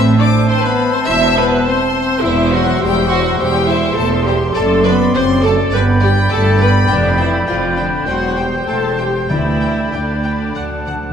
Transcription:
Already playing: double bass section A1, cello section A2, french horn section C4, clarinet C5, violin section E5, oboe E5, flute section A5
0.18 french horn section D4, viola section D5, violin section D6
0.47 french horn section C4, viola section C5, violin section C6
0.61 french horn section B3, viola section B4, violin section B5
0.91 french horn section C4, viola section C5, violin section C6
1.07 double bass section E1, cello section E2, french horn section E4, viola section E5, violin section E5 E6
1.36 french horn section B3, viola section B4, violin section B5
1.65 french horn section C4, viola section C5, violin section C6
2.23 double bass section E1, cello section E2, french horn section E3, viola section E4, violin section C5 E5, oboe E5, flute section C6
2.52 french horn section F#3, viola section F#4, violin section C5 F#5
2.81 double bass section E1, cello section E2, french horn section G3, viola section G4, violin section C5 G5
3.10 french horn section F#3, viola section F#4, violin section C5 F#5
3.39 double bass section E1, cello section E2, french horn section G3, viola section G4, violin section C5 G5
3.68 french horn section E3, viola section E4, violin section C5 E5
3.97 double bass section E1, cello section E2, french horn section A3, viola section A4, violin section C5 A5
4.25 french horn section G3, viola section G4, violin section C5 G5
4.54 double bass section F#1, cello section F#2, french horn section A3, viola section A4, violin section D5 A5, oboe D5, clarinet D5
4.84 french horn section B3, viola section B4, violin section D5 B5
5.14 double bass section F#1, cello section F#2, french horn section C4, viola section C5, violin section D5 C6
5.43 french horn section A3, viola section A4, violin section D5 A5
5.71 double bass section G1, cello section G2, french horn section B3, viola section B4, violin section D5, oboe G5, flute section B5
5.76 violin section B5
6.00 french horn section G3, viola section G4, violin section D5 G5
6.29 double bass section G1, cello section G2, viola section A4, violin section D5 A5
6.34 french horn section A3
6.58 french horn section B3, viola section B4, violin section D5 B5
6.88 double bass section F1, cello section F2, viola section D4, violin section G5
6.92 french horn section D3, violin section D5
7.18 french horn section E3, viola section E4, violin section E5 G5
7.47 double bass section F1, cello section F2, french horn section F3, viola section F4, violin section F5 G5
7.77 french horn section D3, viola section D4, violin section D5 G5
8.07 double bass section E1, cello section E2, french horn section F#3, viola section F#4, clarinet C5, violin section F#5 G5, flute section C6
8.37 french horn section G3, viola section G4, violin section G5
8.67 double bass section E1, cello section E2, french horn section A3, viola section A4, violin section G5 A5
8.98 french horn section G3, viola section G4, violin section G5
9.29 cello section D2, double bass section D2, timpani D3, french horn section E3, viola section E4, clarinet D5, violin section E5 G5, flute section B5
9.61 violin section G5
9.92 cello section D2, double bass section D2, french horn section D3, viola section D4, violin section D5 G5
10.24 violin section G5
10.55 double bass section D2, cello section D2, timpani D3, violin section F#5, oboe F#5, flute section A5
10.63 timpani D3
10.71 timpani D3
10.80 timpani D3
10.86 timpani D3, violin section F#5
10.95 timpani D3
11.03 timpani D3

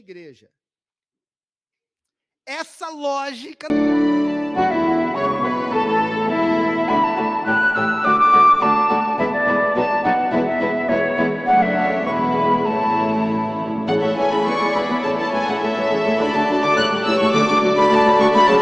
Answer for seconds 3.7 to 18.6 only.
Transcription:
Already playing: double bass section D2, cello section F#3, viola section A3, french horn section D4, violin section D5 F#5
3.94 violin section B5
4.25 violin section A5
4.55 double bass section F#1, cello section F#2, violin section F#4, viola section F#4, flute F#5
4.70 double bass section E1, cello section E2, violin section E4, viola section E4, flute E5
5.14 double bass section C#2, cello section C#3, violin section C#5, viola section C#5, flute C#6
5.43 double bass section B1, cello section B2, violin section B4, viola section B4, flute B5
5.72 double bass section A1, cello section A2, timpani A2, violin section A4, viola section A4, flute A5
5.86 double bass section A1, cello section A2, violin section A4, viola section A4, flute A5
6.30 double bass section E1, cello section E2, violin section E4, viola section E4, flute E5
6.88 double bass section D2, cello section D3, viola section A3, violin section F#4 D5, flute B5
7.03 flute A5
7.17 double bass section D2, cello section D3, viola section A3, violin section F#4 D5
7.46 double bass section A1, cello section A2, viola section A3, violin section G4 C#5, flute F#6
7.75 double bass section A1, cello section A2, viola section A3, violin section G4 C#5, flute E6
8.03 double bass section D2, cello section D2, viola section A3, violin section F#4 D5, flute D6
8.19 flute D6
8.32 double bass section D2, cello section D2, viola section A3, violin section F#4 D5
8.61 double bass section D2, cello section D2, viola section A3, violin section F#4 D5, flute A5
8.90 double bass section D2, cello section D2, viola section A3, violin section F#4 D5
9.19 double bass section E1, cello section E2, viola section G#3, violin section E4 B4, flute E5
9.33 flute D5
9.47 double bass section E1, cello section E2, viola section G#3, violin section E4 B4
9.75 double bass section B1, cello section B2, viola section F#3, violin section D#4 B4, flute A5
10.04 double bass section B1, cello section B2, viola section F#3, violin section D#4 B4, flute F#5
10.32 double bass section E1, cello section E2, viola section G#3, violin section E4 B4, flute E5
10.46 flute E5
10.61 double bass section E1, cello section E2, viola section G#3, violin section E4 B4
10.88 double bass section E1, cello section E2, viola section G#3, violin section E4 B4, flute C#5
11.18 double bass section E1, cello section E2, viola section G#3, violin section E4 B4
11.47 double bass section F#1, cello section F#2, viola section A3, violin section D4 D5, flute F#5
11.62 flute E5
11.76 violin section C#5
12.05 double bass section E1, cello section E2, viola section G#3, violin section E4 B4, flute C#6
12.20 flute B5
12.65 double bass section A1, cello section A2, viola section A3, violin section E4 C#5, flute A5
12.74 timpani A2
12.83 timpani A2
12.98 timpani A2
13.06 timpani A2
13.14 timpani A2
13.21 timpani A2
13.29 timpani A2
13.36 timpani A2
13.44 timpani A2
13.52 timpani A2
13.60 timpani A2
13.67 timpani A2
13.75 timpani A2
13.87 double bass section A1, timpani A2, cello section A2, viola section C#3 E4, violin section A4 C#5 F#5
14.02 cello section A2, viola section A3, violin section E5
14.16 double bass section A1, cello section A2, viola section E3, violin section G#5
14.31 cello section A2, viola section C#3, violin section B5
14.46 double bass section E1, cello section E2, viola section B3, violin section G#4 D5 C#6
14.61 cello section E2, viola section G#3
14.74 double bass section E1, cello section E2, viola section E3, violin section B5
14.90 cello section E2, viola section B3
15.03 double bass section A1, cello section A2, viola section C#3, violin section A4 C#5 A5
15.19 cello section A2, viola section A3, violin section A5
15.33 double bass section A1, cello section A2, viola section E3, violin section G#5
15.47 cello section A2, viola section C#3, violin section F#5
15.61 double bass section A1, cello section A2, viola section A3, violin section E5
15.77 cello section A2, viola section E3
15.91 double bass section A1, cello section A2, viola section C#3
16.05 cello section A2, viola section A3
16.19 double bass section D2, viola section D3 F#4, cello section D3, violin section D5 B5
16.33 cello section D3, viola section A3, violin section A5
16.48 double bass section D2, cello section D3, viola section F#3
16.62 viola section D3, cello section D3, violin section D6
16.77 double bass section A1, cello section A2, viola section A3 G4, violin section C#5 F#6
16.92 cello section A2, viola section G3
17.05 double bass section A1, cello section A2, viola section E3, violin section E6
17.19 cello section A2, viola section A3, violin section C#6
17.32 double bass section D2, cello section D2, timpani D3, viola section D3 F#4, violin section A4 D5 D6
17.48 cello section D2, viola section A3, violin section D6
17.63 cello section D2, double bass section D2, viola section F#3
17.76 cello section D2, viola section D3, violin section B5
17.91 cello section D2, double bass section D2, viola section A3, violin section A5
18.06 cello section D2, viola section F#3, violin section B5
18.19 double bass section D2, cello section D2, viola section D3, violin section C#6
18.34 cello section D2, viola section A3, violin section B5
18.47 double bass section F#1, cello section F#2, viola section C#3, violin section C#5 A5

